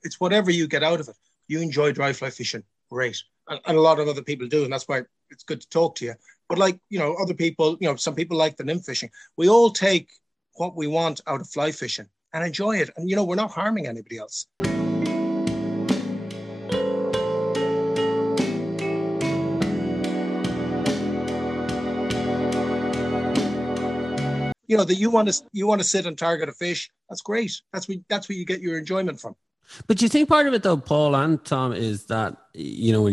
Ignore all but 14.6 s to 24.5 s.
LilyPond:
<<
  \new Staff \with { instrumentName = "Saxophone section" } { \time 12/8 \key e \dorian \tempo 4. = 48 << { r1. | <gis' fis''>1. | } \\ { r1. | d''2. e''2. | } >> }
  \new Staff \with { instrumentName = "Tine electric piano" } { \time 12/8 \key e \dorian e'8 <dis' e'>4 r4 <a' b' c''>8 <a' c''>8 <cis' a'>8 <cis' a'>8 <e' g'>8 <e' g'>8 e'8~ | e'2~ e'8 r2. r8 | }
  \new Staff \with { instrumentName = "Tine electric piano" } { \time 12/8 \key e \dorian <g b cis'>4. r4 <g cis' b'>8 r2. | <fis gis d'>4. r1 r8 | }
  \new Staff \with { instrumentName = "Tonewheel organ" } { \time 12/8 \key e \dorian <e g a cis'>1. | <gis b d' fis'>1. | }
  \new Staff \with { instrumentName = "Clean electric guitar" } { \time 12/8 \key e \dorian r4. <a, g b cis'>8 r2 r8 <a, g b cis'>8 r4 | <e gis d' fis'>8 r4 <e gis d' fis'>8 r2 r8 <e gis d' fis'>8 r4 | }
  \new Staff \with { instrumentName = "Fingered electric bass" } { \clef bass \time 12/8 \key e \dorian a,,8 r8 a,,8 a,,4. a,,4 a,,8 a,,4 fis,,8 | e,,8 r8 e,,8 e,,4. e,,4 e,,8 e,,4 cis,8 | }
  \new DrumStaff \with { instrumentName = "Drums" } \drummode { \time 12/8 <bd cymr>8 cymr8 <bd cymr>8 <cymr sn>8 cymr8 <bd cymr>8 <bd cymr>8 cymr8 cymr8 <cymr sn>8 cymr8 <cymr sn>8 | <bd cymr>8 cymr8 <bd cymr>8 <cymr sn>8 cymr8 <bd cymr>8 <bd cymr>8 cymr8 cymr8 <cymr sn>8 cymr8 cymr8 | }
>>